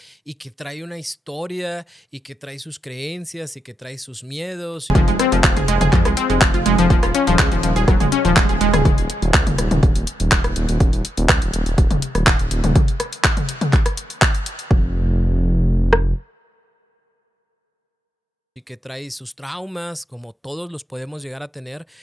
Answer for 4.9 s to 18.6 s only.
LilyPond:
<<
  \new Staff \with { instrumentName = "Synth pluck" } { \clef bass \time 4/4 \key f \minor \tempo 4 = 123 f16 aes16 c'16 f16 f16 aes'16 aes16 aes'16 f16 aes16 c'16 aes16 f16 f'16 aes16 f16 | f16 f'16 des'16 f16 aes16 f16 f16 aes'16 ges16 aes16 des'16 f16 aes16 aes'16 aes16 aes'16 | r1 | r1 |
r1 | r1 | r1 | }
  \new Staff \with { instrumentName = "Detuned saw bass" } { \clef bass \time 4/4 \key f \minor f,,16 f,,16 r16 f,,16 ees,,16 f,,16 f,,16 f,,16 f,16 c,16 r16 f,,16 f,,16 f,,16 f,,16 f,,16 | ees,,16 ees,,16 r16 ees,,16 des,16 ees,,16 ees,,16 ees,,16 ees,,16 ees,,16 r16 ees,,16 ees,,16 ees,,16 ees,,16 ees,,16 | ees,,16 ees,,16 r16 ees,,16 des,16 ees,,16 ees,,16 ees,,16 ees,,16 ees,,16 r16 ees,,16 ees,,16 ees,,16 ees,,16 ees,,16 | ees,,16 ees,,16 r16 ees,,16 des,16 ees,,16 ees,,16 ees,,16 ees,,16 ees,,16 r16 ees,,16 ees,,16 ees,,16 ees,,16 ees,,16 |
r1 | f,,2. r4 | r1 | }
  \new DrumStaff \with { instrumentName = "Drums" } \drummode { \time 4/4 <hh bd toml>16 hh16 <hh ss>16 hh16 <hc hh bd>16 <hh toml>16 hh16 <hh toml>16 <hc hh bd>16 <hh ss>16 hh16 hh16 <hc hh bd>16 hh16 hh16 hh16 | <hh bd>16 <hh ss>16 hh16 hh16 <hc hh bd>16 hh16 hh16 hh16 <hh bd ss>16 <hh toml>16 hh16 hh16 <hc hh bd>16 hh16 hh16 <hh ss toml>16 | <hh bd toml>16 hh16 hh16 hh16 <hc hh bd>16 <hh toml>16 <hh ss>16 <hh toml>16 <hh bd>16 hh16 hh16 hh16 <hc hh bd>16 <hh ss>16 hh16 hh16 | <hh bd>16 hh16 hh16 hh16 <hc hh bd ss>16 hh16 hh16 hh16 <hh bd>16 <hh toml>16 hh16 <hh ss>16 <hc hh bd>16 hh16 hh16 <hh toml>16 |
<hh bd toml>16 hh16 <hh ss>16 hh16 <hc hh bd>16 <hh toml>16 hh16 <hh toml>16 <hc hh bd>16 <hh ss>16 hh16 hh16 <hc hh bd>16 hh16 hh16 hh16 | bd4 r4 r8 ss8 r4 | r4 r4 r4 r4 | }
>>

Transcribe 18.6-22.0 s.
y que trae sus traumas, como todos los podemos llegar a tener.